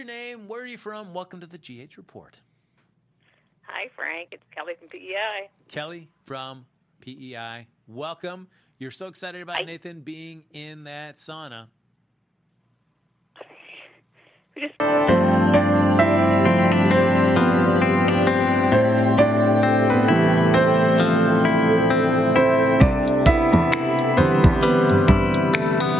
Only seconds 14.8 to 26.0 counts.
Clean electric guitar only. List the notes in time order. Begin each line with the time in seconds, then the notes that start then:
Already playing: A#3 D4 A4 C5
15.08 G2
15.54 G2
15.99 C4
16.45 C4
16.72 D4
16.91 C4
17.36 F3
17.82 C4
18.08 D4
18.27 C4
18.72 A2
19.18 A2
19.63 C4
20.08 E4
20.54 C4
21.00 F3
21.45 E4
21.90 C4
22.36 E4
22.81 C3
23.27 B3
23.72 E4
24.17 B3
24.63 G3
25.08 E4
25.54 A3
25.80 B3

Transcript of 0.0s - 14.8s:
your name? Where are you from? Welcome to the GH Report. Hi, Frank. It's Kelly from PEI. Kelly from PEI. Welcome. You're so excited about Hi. Nathan being in that sauna. We just